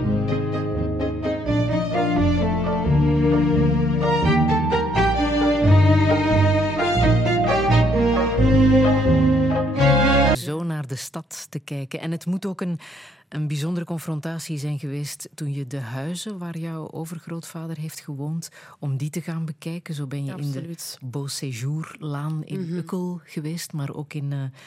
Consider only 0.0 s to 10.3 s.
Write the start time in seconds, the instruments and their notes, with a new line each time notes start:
Already playing: harp D#4 D#5
0.05 double bass section G#1, cello section G#2, harp G#2, violin section C4, french horn section C4 D#4, clarinet G#4
0.28 harp D#3, viola section C4 G#4, violin section D#5
0.53 harp G#3, viola section C4 G#4, violin section D#5
0.76 double bass section D#2, cello section D#2, violin section C4, harp D#4
1.00 viola section C4 G#4, violin section C#4 D#5, harp C5
1.23 harp G#3, viola section C4 G#4, violin section D#4 D#5, cello section D#4, vibraphone D#5
1.46 double bass section A#1, harp A#2, cello section D4, vibraphone D5, violin section D5
1.60 harp A#3
1.71 harp F3, cello section D#4, vibraphone D#5, violin section D#5
1.83 harp D4
1.93 cello section F4, viola section A#4 D5, harp D5, violin section D5 F5, vibraphone F5
2.06 harp F4
2.17 double bass section F1, cello section D4, vibraphone D5, harp D5, violin section D5
2.30 harp D6
2.39 cello section A3, vibraphone A4, violin section A4, harp D5
2.53 harp F4
2.64 viola section A#4 D5, violin section D5, harp D5
2.76 harp D4
2.85 double bass section D2, harp D3, cello section A#3, vibraphone A#4, violin section A#4
2.99 harp F3
3.11 harp D4
3.22 harp D5
3.33 harp F4, viola section A#4 D5, violin section F5
3.46 harp D5
3.55 double bass section D2, harp D6
3.69 harp F5
3.81 harp D6
3.93 harp D5
4.01 harp F4, cello section A#4, viola section A#4 D5, violin section F5 A#5, vibraphone A#5
4.16 harp D5
4.25 double bass section D#2, harp D#3, cello section G4, violin section G5, vibraphone G5
4.39 harp D#4
4.48 harp G3, cello section A4, violin section A5, vibraphone A5
4.61 harp G4
4.71 cello section A#4, viola section A#4, harp A#4, violin section G5 A#5, vibraphone A#5
4.85 harp G4
4.94 double bass section A#1, cello section G4, violin section G5, vibraphone G5
5.08 harp A#5
5.17 cello section D4, vibraphone D5, violin section D5, harp G5
5.30 harp G4
5.41 viola section A#4, harp A#4, violin section G5
5.53 harp G4
5.64 double bass section G1, harp G2, cello section D#4, vibraphone D#5, violin section D#5
5.76 harp D#3
5.88 harp G3
5.99 harp G4
6.10 viola section A#4 D#5, harp A#4, violin section G5
6.23 harp G4
6.34 double bass section G1, harp G5
6.46 harp A#5
6.57 harp G5
6.68 harp G4
6.78 cello section F4, viola section A#4 D#5, harp A#4, vibraphone F5, violin section F5 G5
6.91 harp G4
7.01 double bass section A#1, harp A#2, cello section D#4, vibraphone D#5, violin section D#5
7.14 harp A#3
7.25 harp G3, cello section F4, vibraphone F5, violin section F5
7.37 harp D#4
7.48 cello section G4, viola section C#5 D#5, harp C#5, vibraphone G5, violin section G5
7.59 harp G4
7.70 double bass section A#1, cello section D#4, harp D#5, vibraphone D#5, violin section D#5
7.82 harp C#6
7.93 cello section A#3, vibraphone A#4, violin section A#4, harp D#5
8.05 harp G4
8.17 viola section C#5 D#5, harp C#5, violin section G5
8.28 harp D#4
8.38 double bass section G#1, harp G#2, cello section C4, vibraphone C5, violin section C5
8.51 harp D#3
8.62 harp G#3
8.74 harp D#4
8.85 viola section C5 D#5, harp C5, violin section G#5
8.97 harp G#4
9.08 double bass section D#2, harp D#5
9.21 harp C6
9.32 harp D#5
9.44 harp G#4
9.53 viola section C5 D#5, harp C5, violin section G#5
9.67 harp D#4
9.76 double bass section C#2, harp C#3, cello section C#4, viola section C5 F5, vibraphone C#5, violin section C#5 G#5
9.90 harp C#4
10.00 harp G#3, cello section C#4, vibraphone C#5, violin section C#5
10.13 harp F4
10.24 cello section D#4, harp C5, violin section D#5